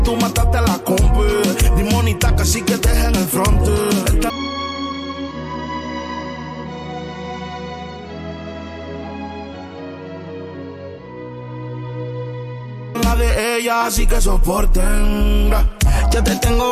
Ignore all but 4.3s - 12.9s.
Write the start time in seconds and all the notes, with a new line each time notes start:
Already playing: E2 F#3 C#4 C#5 C#6
4.40 B3
4.86 C#4
5.29 D#2 F#3 B3 D#4 B5
5.78 D#4
6.23 B3
6.68 D#3 F#3 B3 F#4 B4 F#5
7.14 F#3
7.61 G#3
8.07 E2 E3 C#4 E4 G#4 E5
9.03 G#3 G#5
9.52 F#2 F#3 A#4 F#5
9.77 D#3 D#5
10.01 E3 E5
10.27 D#3 D#5
10.51 C#3 C#5
11.03 B1 B2 F#3 D#4 B4
12.59 G#3